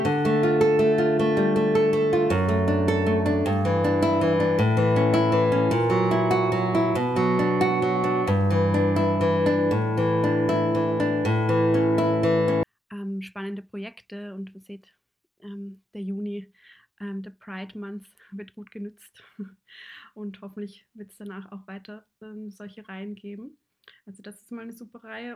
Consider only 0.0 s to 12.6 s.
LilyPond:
\new Staff \with { instrumentName = "Nylon-string guitar" } { \time 6/8 \key d \minor \tempo 4. = 52 << { r8. a'8 r4. r16 | \key a \mixolydian r8. a'8 r4 e'8 r16 | r8. e'8 r4 fis'8 r16 | r8. fis'8 r4 e'8 r16 |
r8. e'8 r4 e'8 r16 | } \\ { d16 a16 f'8 a16 f'16 a16 g16 a16 a'16 a16 f'16 | fis,16 a16 d'8 a16 d'16 g,16 e16 d'8 e16 d'16 | a,16 e16 cis'8 e16 cis'16 ais,16 fis16 e'8 fis16 e'16 | b,16 fis16 d'8 fis16 d'16 g,16 e16 d'8 e16 d'16 |
a,16 e16 d'8 e16 d'16 a,16 e16 cis'8 e16 cis'16 | } >> }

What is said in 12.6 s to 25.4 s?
ähm, spannende Projekte. Und ihr seht, ähm, der Juni, ähm, der Pride Month wird gut genützt. und hoffentlich wird es danach auch weiter ähm, solche Reihen geben. Also das ist mal eine super Reihe.